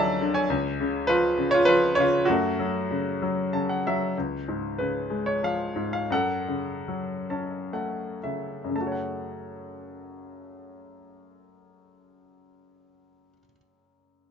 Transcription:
Already playing: D2 D3 F#3 F#4 G#4 D5 E5 A5
0.21 D3
0.34 C#5 G#5
0.50 C#2
0.81 C#3
1.07 F3 F4 B4
1.38 C#3
1.51 F4 C#5
1.65 F3 F4 B4
1.95 C#3 C#5
2.00 F4
2.25 F#2 F#4
2.31 A3
2.60 F#3
2.91 C#3
3.22 F#3
3.53 C#3 A5
3.69 F#5
3.87 F#3 E5
4.18 C#2
4.48 G#2
4.78 C#3 B4
5.10 G#3
5.26 C#5
5.43 F3 F5
5.76 G#2
5.93 F5
6.10 F#2 A4 F#5
6.48 C#3
6.88 F#3
7.30 C#4 A5
7.73 A3 F#5
8.23 C#3 E5
8.64 F#2
8.69 C#3
8.75 A3 A5
8.81 F#4
8.87 C#5
8.92 F#5

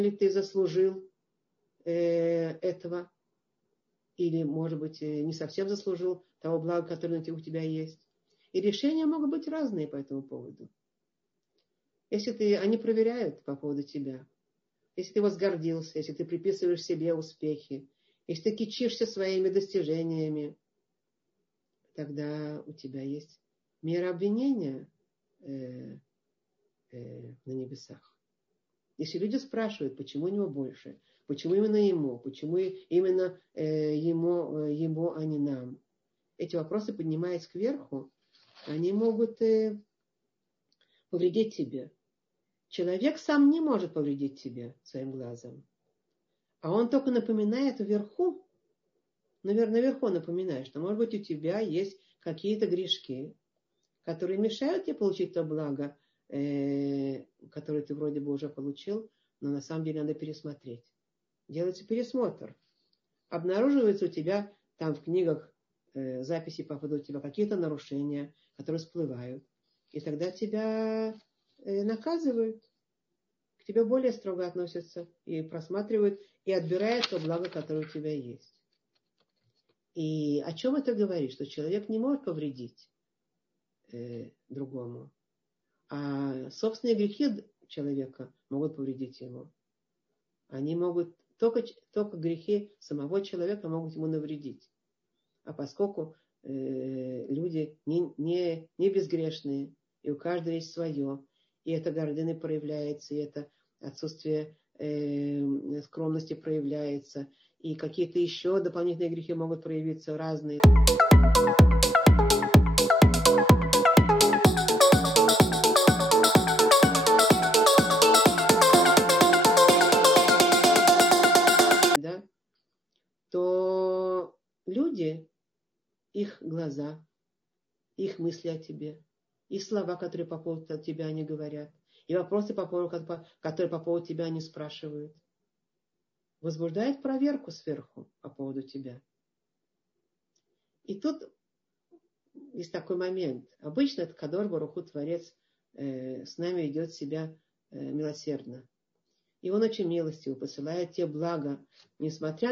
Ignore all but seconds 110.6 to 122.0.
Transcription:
110.64 E1 G#4, kick
110.76 B5
110.87 E1 B4, open hi-hat
111.00 E5
111.11 E2 B5, kick
111.23 E5
111.35 E1 B4, open hi-hat
111.47 G#5
111.59 E1 B4, kick
111.71 B5
111.83 E1 B4, open hi-hat
111.95 E5
112.06 E1 B5, kick
112.19 G#4
112.30 E1 G#4, open hi-hat
112.42 G#5
112.54 E1 G#4, kick
112.66 B5
112.78 E1 B4, open hi-hat
112.90 E5
113.02 E2 B5, kick
113.14 E5, open hi-hat
113.25 E1 B4, open hi-hat
113.38 G#5
113.49 E1 B4, kick
113.62 B5
113.73 E1 B4, open hi-hat
113.85 E5
113.97 E1 B5, kick
114.09 G#4
114.21 E1 G#4, open hi-hat
114.33 G#5
114.45 F#1 F#4, kick, tambourine
114.57 F#5, tambourine
114.68 F#1 A4, open hi-hat
114.80 C#5, tambourine
114.92 F#2 F#5, kick, tambourine
115.04 C#5, tambourine
115.16 F#1 A4, open hi-hat
115.28 E5, tambourine
115.40 F#1 F#4, kick, tambourine
115.52 F#5, tambourine
115.64 F#1 A4, open hi-hat
115.76 C#5, tambourine
115.87 F#1 F#5, kick, tambourine
115.99 C#5, tambourine
116.11 F#1 A4, open hi-hat
116.23 E5, tambourine
116.35 F#1 F#4, kick, tambourine
116.47 F#5, tambourine
116.59 F#1 A4, open hi-hat
116.71 C#5, tambourine
116.83 F#2 F#5, kick, tambourine
116.95 C#5, open hi-hat, tambourine
117.06 F#1 A4, open hi-hat
117.19 E5, tambourine
117.30 F#1 F#4, kick, tambourine
117.42 F#5, tambourine
117.54 F#1 A4, open hi-hat
117.66 C#5, tambourine
117.78 F#1 F#5, kick, tambourine
117.90 C#5, tambourine
118.02 F#1 A4, open hi-hat
118.14 E5, tambourine
118.26 F1 F4, kick, tambourine
118.38 F5, tambourine
118.49 F1 A4, kick, open hi-hat
118.61 C5, tambourine
118.73 F2 F4, kick, tambourine
118.85 F5, tambourine
118.97 F1 A4, kick, open hi-hat
119.09 C5, tambourine
119.21 F1 F4, kick, tambourine
119.33 F5, tambourine
119.45 F1 A4, kick, open hi-hat
119.57 C5, tambourine
119.68 F1 F4, kick, tambourine
119.81 F5, tambourine
119.92 F1 A4, kick, open hi-hat
120.04 C5, tambourine
120.16 F1 F4, kick, tambourine
120.28 F5, kick, tambourine
120.40 F1 F4, kick, open hi-hat
120.52 F5, kick, tambourine
120.64 F2 F4, kick, tambourine
120.76 F5, kick, open hi-hat, tambourine
120.87 F1 F4, kick, open hi-hat
121.00 F5, kick, tambourine
121.11 F1 F4, kick, tambourine
121.23 F5, kick, tambourine
121.35 F1 F4, kick, open hi-hat
121.47 F5, kick, tambourine
121.59 F2 F4, kick, tambourine
121.71 F5, kick, tambourine
121.83 F1 F4, kick, open hi-hat

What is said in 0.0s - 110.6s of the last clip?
ли ты заслужил этого или, может быть, э, не совсем заслужил того блага, которое у тебя есть. И решения могут быть разные по этому поводу. Если ты, они проверяют по поводу тебя. Если ты возгордился, если ты приписываешь себе успехи, если ты кичишься своими достижениями, тогда у тебя есть мера обвинения э, э, на небесах. Если люди спрашивают, почему у него больше, почему именно ему, почему именно э, ему, э, ему, а не нам, эти вопросы, поднимаясь кверху, они могут э, повредить тебе. Человек сам не может повредить тебе своим глазом. А он только напоминает вверху, наверное, наверху напоминает, что, может быть, у тебя есть какие-то грешки, которые мешают тебе получить то благо, э, который ты вроде бы уже получил, но на самом деле надо пересмотреть. Делается пересмотр. Обнаруживается у тебя там в книгах э, записи по поводу тебя какие-то нарушения, которые всплывают. И тогда тебя э, наказывают. К тебе более строго относятся и просматривают, и отбирают то благо, которое у тебя есть. И о чем это говорит? Что человек не может повредить э, другому. А собственные грехи человека могут повредить ему. Они могут, только, только грехи самого человека могут ему навредить. А поскольку э, люди не, не, не безгрешные, и у каждого есть свое, и это гордыны проявляется, и это отсутствие э, скромности проявляется, и какие-то еще дополнительные грехи могут проявиться разные,